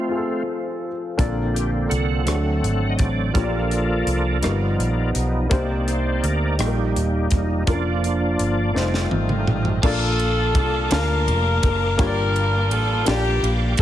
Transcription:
Already playing: F3 A3 C4 F4 A4 C5
0.09 C4 F4 G#4
0.17 A4
1.18 A#1 A#2 D3 A#3 C4 D4 F4 A4 D5, kick, closed hi-hat
1.54 G4, closed hi-hat
1.89 C2 C4 A4 F#5, closed hi-hat
2.24 D2 D3 F#3 A3 C4 D4 F#4 A4, cross-stick, closed hi-hat
2.29 D5
2.63 G#1, closed hi-hat
2.89 D#5
2.98 A1 D5, kick, closed hi-hat
3.32 A#1 A#2 F3 G3 A#3 D4 F4 G4 A4 A#4 D5, kick, closed hi-hat
3.37 C#5
3.43 D5
3.71 closed hi-hat
4.06 C2, closed hi-hat
4.42 G1 G2 F3 G3 A#3 B3 D#4 F4 A#4, cross-stick, closed hi-hat
4.49 B3
4.79 A#1, closed hi-hat
5.15 B1, closed hi-hat
5.49 C2 C3 A#3 C4 D4 D#4 G4 C5 D5, kick, closed hi-hat
5.57 D#4
5.88 C5, closed hi-hat
6.23 D2 A#4, closed hi-hat
6.58 A#1 A#2 G3 A#3 D#4 G4 A4, cross-stick, closed hi-hat
6.67 A#4
6.95 D#1, closed hi-hat
7.31 E1, kick, closed hi-hat
7.67 F1 D3 F3 A#3 C#4 D4 F4 A#4 D5, kick, closed hi-hat
7.73 D4
8.04 closed hi-hat
8.39 G1, closed hi-hat
8.74 F1 D#3 G3 A3 C4 D#4 F4 C5, snare
8.94 snare
9.11 G#1, high tom
9.29 mid tom
9.47 A1, mid tom
9.65 floor tom
9.82 A#1 A#2 A#3 D4 F4 A4 D5 F5 A5 D6, kick, crash
10.19 ride
10.55 C2, kick, ride
10.90 D2 A#3 D4 F4 A#4 F5 A5, snare, ride
11.27 F1, ride
11.63 F#1, kick, ride
11.98 G1 G2 A#3 D4 F4 G4 A#4 C#5 G5, kick, ride
12.07 D5
12.36 ride
12.71 A1 A4, ride
13.05 A#1 A#3 D4 F4 G4 D5, snare, ride
13.43 A#1, ride
13.77 ride

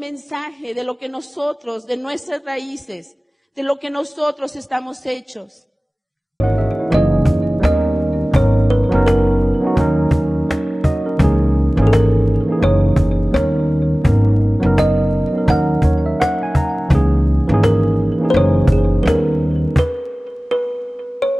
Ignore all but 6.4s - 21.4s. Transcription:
Already playing: G#1 E3 A#3 C#4 D#4 E4 F#4 G#4 C#5 D#5
6.44 A#4 F#5
6.54 E5, cajon slap
6.59 G#4
6.79 E4 C#5
6.90 F#1 E3 A#3 C#4, cajon slap
6.94 D#4 G#4 D#5
7.25 F#1, cajon bass
7.60 D#2 G3 B3 C#4
7.65 D#4 A#4 D#5, cajon slap
8.00 cajon slap
8.31 G#1 F#3 B3 C#4, cajon bass
8.36 D#4 A#4 C#5
8.58 cajon slap
8.70 B4, cajon slap
8.89 F#1 F#3 B3 C#4
8.94 D#4 A#4
9.06 A#4, cajon slap
9.40 cajon slap
9.60 F#3 B3 C#4
9.65 D#4 F#4
9.74 D#2 F#3 A#3 C#4, cajon bass
9.79 D#4 A#4
10.11 D#2, cajon bass
10.49 C#5, cajon slap
10.84 F#4 D#5, cajon bass
11.06 C#4 A#4
11.18 C#2 E3 A#3 C#4, cajon bass
11.22 D#4 G#4
11.56 cajon slap
11.76 G#1 E3 A#3 C#4
11.80 D#4 G#4
11.87 A4
11.93 A#4, cajon slap
12.25 cajon slap
12.46 E3 A#3 C#4
12.51 D#4 G#4
12.58 E3 A#3 C#4, cajon slap
12.62 F#1 D#4 G#4 C#5
12.96 F#1, cajon bass
13.31 D#2 G3 B3 C#4 C#5
13.36 D#4 A#4, cajon slap
13.71 cajon slap
14.02 G#1 F#3 B3 C#4, cajon bass
14.07 D#4 A#4
14.41 cajon slap
14.60 F#1 F#3 B3 C#4
14.65 D#4 A#4
14.78 D#5, cajon slap
15.10 cajon slap
15.32 F#3 B3 C#4
15.36 D#4 A#4
15.46 D#2 F#3 A#3 C#4, cajon bass
15.50 D#4 A#4 F#5
15.82 D#2 C#5, cajon bass
16.06 E5
16.20 F#5, cajon slap
16.43 G#5
16.55 A#5, cajon bass
16.89 C#2 E3 A#3 C#4, cajon bass
16.93 D#4 G#4
17.26 cajon slap
17.47 G#1 E3 A#3 C#4
17.52 D#4 G#4
17.63 A#4, cajon slap
17.96 cajon slap
18.19 E3 A#3 C#4
18.23 D#4 G#4
18.30 F#1 E3 A#3 C#4 C5, cajon slap
18.36 D#4 G#4 C#5
18.68 F#1, cajon bass
18.72 G#4
19.03 D#2 G3 B3 C#4 B4
19.07 D#4 A#4, cajon slap
19.42 cajon slap
19.76 B4, cajon bass, cajon slap
20.51 B4
21.22 C#5

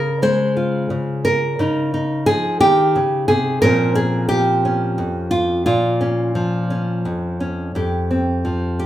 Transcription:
Already playing: C#3 G#4 A#4
0.22 G#3 C5
0.57 F4
0.90 C#3
1.25 A#4
1.59 C#3 D#4
1.94 D#4
2.26 F3 G#4
2.61 D#3 G4
2.96 C#3
3.28 C3 G#4
3.62 A#2 F3 C4 C#4 A#4
3.95 G#4
4.29 F3 G4
4.65 C#4
4.98 F2
5.31 F4
5.66 A#2 F4
6.01 C#4
6.35 F3
6.70 C#4
7.05 F2
7.40 C#4
7.75 F2 G4
8.11 C4
8.45 F3
8.79 G4

